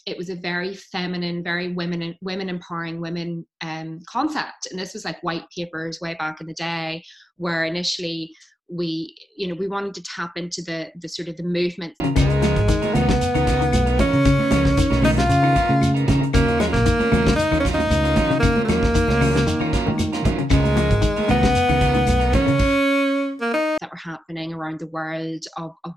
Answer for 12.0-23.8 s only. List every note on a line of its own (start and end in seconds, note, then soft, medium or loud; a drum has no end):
12.04 12.14 C#3 medium
12.04 closed hi-hat soft
12.16 12.53 C#2 medium
12.16 12.39 C#3 medium
12.16 12.30 F3 medium
12.16 12.96 G#3 medium
12.16 12.30 B3 medium
12.16 12.29 D#4 medium
12.16 12.29 A#4 medium
12.16 kick medium
12.16 closed hi-hat medium
12.16 claves medium
12.16 shekere medium
12.30 12.41 B3 soft
12.30 12.42 D#4 soft
12.30 12.42 A#4 soft
12.30 closed hi-hat soft
12.42 12.65 F3 medium
12.42 12.58 F3 medium
12.42 12.58 B3 medium
12.42 12.59 D#4 medium
12.42 12.59 A#4 medium
12.42 snare soft
12.42 closed hi-hat medium
12.42 high conga medium
12.42 claves medium
12.42 shekere soft
12.56 12.68 G#1 medium
12.56 kick medium
12.56 closed hi-hat soft
12.68 12.91 D#3 medium
12.68 kick medium
12.68 closed hi-hat medium
12.68 shekere medium
12.82 12.93 B3 soft
12.82 12.94 D#4 medium
12.82 12.94 A#4 medium
12.82 muted fingered electric bass stroke soft
12.82 closed hi-hat soft
12.82 high conga medium
12.94 13.19 C#2 medium
12.94 13.11 F3 medium
12.94 13.99 B3 medium
12.94 13.11 B3 medium
12.94 13.11 D#4 medium
12.94 13.11 A#4 medium
12.94 muted clean electric guitar stroke medium
12.94 closed hi-hat soft
12.94 high conga medium
12.94 low conga medium
12.94 claves medium
12.94 shekere soft
13.08 13.31 C#3 medium
13.08 kick medium
13.08 snare medium
13.08 closed hi-hat soft
13.21 closed hi-hat medium
13.21 shekere medium
13.34 13.70 C#2 medium
13.34 13.58 D#3 medium
13.34 13.46 B3 soft
13.34 13.46 D#4 soft
13.34 13.46 A#4 medium
13.34 closed hi-hat soft
13.34 low conga medium
13.34 claves medium
13.46 13.63 F3 medium
13.46 13.63 B3 medium
13.46 13.63 D#4 medium
13.46 13.63 A#4 medium
13.46 kick medium
13.46 snare soft
13.46 closed hi-hat medium
13.46 shekere soft
13.61 13.84 D#3 medium
13.61 closed hi-hat soft
13.73 13.97 B1 medium
13.73 closed hi-hat medium
13.73 high conga medium
13.73 claves medium
13.73 shekere medium
13.86 13.98 B3 soft
13.86 13.98 D#4 soft
13.86 13.99 A#4 soft
13.86 closed hi-hat soft
13.99 14.15 F3 soft
13.99 15.00 C#4 loud
13.99 14.16 D#4 medium
13.99 14.16 A#4 medium
13.99 muted clean electric guitar stroke medium
13.99 kick medium
13.99 closed hi-hat soft
13.99 high conga medium
13.99 low conga medium
13.99 shekere soft
14.13 14.37 C#3 medium
14.13 closed hi-hat soft
14.25 14.48 C#3 medium
14.25 kick medium
14.25 closed hi-hat medium
14.25 claves medium
14.25 shekere medium
14.38 14.50 B3 soft
14.38 14.51 D#4 soft
14.38 high conga medium
14.51 14.76 C#2 medium
14.51 14.67 F3 medium
14.51 14.74 F3 medium
14.51 14.67 B3 medium
14.51 14.68 D#4 medium
14.51 14.68 A#4 medium
14.51 snare soft
14.51 closed hi-hat medium
14.51 high conga medium
14.51 claves medium
14.51 shekere soft
14.65 kick medium
14.65 snare soft
14.77 15.01 D#3 medium
14.77 kick medium
14.77 closed hi-hat medium
14.77 shekere medium
14.90 15.27 B1 medium
14.90 15.01 B3 soft
14.90 15.02 D#4 soft
14.90 15.02 A#4 medium
14.90 snare soft
14.90 high conga medium
15.02 15.16 C#3 medium
15.02 15.19 F3 medium
15.02 15.19 B3 medium
15.02 15.20 D#4 medium
15.02 15.10 D#4 loud
15.02 15.20 A#4 medium
15.02 open hi-hat medium
15.02 high conga medium
15.02 low conga medium
15.02 claves medium
15.02 shekere soft
15.17 15.40 C#3 medium
15.17 15.92 F4 medium
15.17 snare medium
15.17 closed hi-hat soft
15.29 15.53 C#3 loud
15.29 closed hi-hat medium
15.29 shekere medium
15.43 15.66 D#3 medium
15.43 15.54 B3 soft
15.43 15.54 D#4 soft
15.43 15.55 A#4 medium
15.43 claves medium
15.55 15.72 F3 medium
15.55 15.72 B3 medium
15.55 15.72 D#4 medium
15.55 15.72 A#4 medium
15.55 kick medium
15.55 closed hi-hat soft
15.55 shekere soft
15.69 16.05 C#3 medium
15.69 high conga medium
15.81 closed hi-hat medium
15.81 high conga medium
15.81 claves medium
15.81 shekere medium
15.94 16.06 B3 soft
15.94 16.07 D#4 soft
15.94 16.07 A#4 medium
15.94 closed hi-hat soft
16.07 16.21 C#3 medium
16.07 16.24 F3 medium
16.07 16.24 D#4 medium
16.07 16.24 A#4 medium
16.07 muted clean electric guitar stroke medium
16.07 kick medium
16.07 snare soft
16.07 closed hi-hat soft
16.07 high conga medium
16.07 low conga medium
16.07 shekere soft
16.21 16.32 C#3 medium
16.21 closed hi-hat soft
16.33 16.71 D#2 medium
16.33 16.57 C#3 medium
16.33 16.48 F#3 medium
16.33 16.58 A#3 medium
16.33 16.47 C#4 medium
16.33 16.45 A#4 medium
16.33 muted clean electric guitar stroke medium
16.33 kick medium
16.33 closed hi-hat medium
16.33 claves medium
16.33 shekere medium
16.46 16.59 C#4 soft
16.46 16.59 F4 soft
16.46 16.59 A#4 soft
16.46 closed hi-hat soft
16.59 16.83 F3 medium
16.59 16.76 F#3 medium
16.59 16.66 G#3 medium
16.59 16.76 C#4 medium
16.59 16.76 F4 medium
16.59 16.77 A#4 medium
16.59 snare soft
16.59 closed hi-hat soft
16.59 high conga medium
16.59 claves medium
16.59 shekere soft
16.73 16.86 A#1 medium
16.73 17.34 A#3 medium
16.73 kick medium
16.73 snare soft
16.73 closed hi-hat soft
16.86 17.09 D#3 medium
16.86 kick medium
16.86 closed hi-hat medium
16.86 shekere medium
16.99 17.10 C#4 soft
16.99 17.11 F4 soft
16.99 17.11 A#4 medium
16.99 muted fingered electric bass stroke soft
16.99 closed hi-hat soft
16.99 high conga medium
17.12 17.37 D#2 medium
17.12 17.24 C#3 medium
17.12 17.28 F#3 soft
17.12 17.28 C#4 medium
17.12 17.28 F4 medium
17.12 17.28 A#4 medium
17.12 closed hi-hat soft
17.12 high conga medium
17.12 low conga medium
17.12 claves medium
17.12 shekere soft
17.26 17.49 C#3 medium
17.26 kick medium
17.26 snare medium
17.26 closed hi-hat soft
17.36 17.59 D#4 loud
17.36 closed hi-hat medium
17.36 shekere medium
17.51 17.88 D#2 medium
17.51 17.75 D#3 medium
17.51 17.63 C#4 soft
17.51 17.63 F4 soft
17.51 17.64 A#4 medium
17.51 closed hi-hat soft
17.51 low conga medium
17.51 claves medium
17.60 17.67 C#4 medium
17.64 17.80 F#3 medium
17.64 17.81 C#4 medium
17.64 17.81 F4 medium
17.64 17.81 A#4 medium
17.64 kick medium
17.64 snare soft
17.64 closed hi-hat soft
17.64 shekere soft
17.74 18.37 D#4 loud
17.78 18.02 D#3 medium
17.78 closed hi-hat soft
17.78 high conga medium
17.90 18.14 C#2 medium
17.90 closed hi-hat medium
17.90 high conga medium
17.90 claves medium
17.90 shekere medium
18.04 18.15 C#4 soft
18.04 18.15 F4 soft
18.04 18.16 A#4 medium
18.04 closed hi-hat soft
18.16 18.32 F#3 medium
18.16 18.33 C#4 medium
18.16 18.33 F4 medium
18.16 18.33 A#4 medium
18.16 kick medium
18.16 closed hi-hat soft
18.16 high conga medium
18.16 low conga medium
18.16 shekere soft
18.30 18.41 C#3 medium
18.30 18.54 D#3 medium
18.30 closed hi-hat soft
18.40 18.66 C#3 medium
18.40 18.64 A#3 loud
18.40 kick medium
18.40 closed hi-hat medium
18.40 claves medium
18.40 shekere medium
18.56 18.67 C#4 soft
18.56 18.67 F4 soft
18.56 18.68 A#4 soft
18.56 high conga medium
18.65 18.85 F#3 medium
18.65 20.19 A#3 medium
18.65 18.85 C#4 soft
18.65 18.85 F4 medium
18.65 high conga medium
18.69 18.93 D#2 medium
18.69 18.92 F3 medium
18.69 18.85 A#4 medium
18.69 snare soft
18.69 closed hi-hat soft
18.69 claves medium
18.69 shekere soft
18.83 kick medium
18.83 snare soft
18.95 19.18 D#3 medium
18.95 kick medium
18.95 closed hi-hat medium
18.95 shekere medium
19.08 19.44 C#2 medium
19.08 19.20 C#4 soft
19.08 19.20 F4 soft
19.08 muted clean electric guitar stroke medium
19.08 snare soft
19.08 high conga medium
19.21 19.33 C#3 medium
19.21 19.37 F#3 medium
19.21 19.37 C#4 medium
19.21 19.38 F4 medium
19.21 19.38 A#4 medium
19.21 open hi-hat medium
19.21 high conga medium
19.21 low conga medium
19.21 claves medium
19.21 shekere soft
19.35 19.58 C#3 medium
19.35 snare medium
19.35 closed hi-hat soft
19.47 19.71 D#3 loud
19.47 closed hi-hat medium
19.47 shekere medium
19.60 19.84 D#3 medium
19.60 19.72 C#4 soft
19.60 19.72 F4 soft
19.60 19.73 A#4 medium
19.60 low conga medium
19.60 claves medium
19.73 19.89 F#3 medium
19.73 19.89 C#4 medium
19.73 19.89 F4 medium
19.73 19.90 A#4 medium
19.73 kick medium
19.73 snare soft
19.73 closed hi-hat medium
19.73 shekere soft
19.86 20.10 D#3 medium
19.86 20.23 D#3 medium
19.86 high conga medium
19.98 closed hi-hat medium
19.98 high conga medium
19.98 claves medium
19.98 shekere medium
20.12 20.23 C#4 soft
20.12 20.23 F4 medium
20.12 20.24 A#4 medium
20.12 snare soft
20.12 closed hi-hat soft
20.24 20.38 D#3 medium
20.24 20.41 F#3 medium
20.24 20.41 C#4 medium
20.24 20.41 F4 medium
20.24 20.42 A#4 medium
20.24 kick medium
20.24 closed hi-hat soft
20.24 high conga medium
20.24 low conga medium
20.24 shekere soft
20.38 20.49 C#3 medium
20.38 closed hi-hat soft
20.50 20.88 C#2 medium
20.50 20.74 C#3 medium
20.50 20.65 F3 medium
20.50 21.26 G#3 medium
20.50 20.64 B3 medium
20.50 20.63 D#4 medium
20.50 20.62 A#4 medium
20.50 kick medium
20.50 closed hi-hat medium
20.50 claves medium
20.50 shekere medium
20.64 20.76 B3 soft
20.64 20.76 D#4 soft
20.64 20.76 A#4 soft
20.64 closed hi-hat soft
20.64 high conga medium
20.76 21.00 F3 medium
20.76 20.93 F3 medium
20.76 20.94 D#4 medium
20.76 20.94 A#4 medium
20.76 muted clean electric guitar stroke medium
20.76 closed hi-hat soft
20.76 high conga medium
20.76 claves medium
20.76 shekere soft
20.91 21.02 G#1 medium
20.91 kick medium
20.91 closed hi-hat soft
21.02 21.25 D#3 medium
21.02 kick medium
21.02 closed hi-hat medium
21.02 shekere medium
21.16 21.28 B3 soft
21.16 21.28 D#4 medium
21.16 21.28 A#4 medium
21.16 muted fingered electric bass stroke soft
21.16 closed hi-hat soft
21.16 high conga medium
21.28 21.54 C#2 medium
21.28 21.41 C#3 medium
21.28 21.45 F3 medium
21.28 21.45 B3 medium
21.28 22.30 B3 loud
21.28 21.46 D#4 medium
21.28 21.46 A#4 medium
21.28 closed hi-hat soft
21.28 high conga medium
21.28 low conga medium
21.28 claves medium
21.28 shekere soft
21.42 21.66 C#3 medium
21.42 kick medium
21.42 snare medium
21.42 closed hi-hat soft
21.55 closed hi-hat medium
21.55 shekere medium
21.69 22.05 C#2 medium
21.69 21.92 D#3 medium
21.69 21.80 B3 soft
21.69 21.80 D#4 soft
21.69 21.80 A#4 soft
21.69 closed hi-hat soft
21.69 low conga medium
21.69 claves medium
21.80 21.97 F3 medium
21.80 21.98 B3 medium
21.80 21.98 D#4 medium
21.80 21.98 A#4 medium
21.80 kick medium
21.80 closed hi-hat soft
21.80 shekere soft
21.94 22.18 D#3 medium
21.94 closed hi-hat soft
21.94 high conga medium
22.07 22.32 B1 medium
22.07 closed hi-hat medium
22.07 high conga medium
22.07 claves medium
22.07 shekere medium
22.20 22.32 B3 soft
22.20 22.32 D#4 medium
22.20 22.33 A#4 medium
22.20 closed hi-hat soft
22.32 22.49 F3 medium
22.32 22.50 B3 medium
22.32 23.35 C#4 loud
22.32 22.50 D#4 medium
22.32 22.50 A#4 medium
22.32 kick medium
22.32 closed hi-hat soft
22.32 high conga medium
22.32 low conga medium
22.32 shekere soft
22.46 22.58 C#3 medium
22.46 22.59 C#3 medium
22.46 closed hi-hat soft
22.59 kick medium
22.59 crash medium
23.41 23.52 A#3 medium
23.54 23.78 D#4 medium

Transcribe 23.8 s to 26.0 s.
that were happening around the world of, of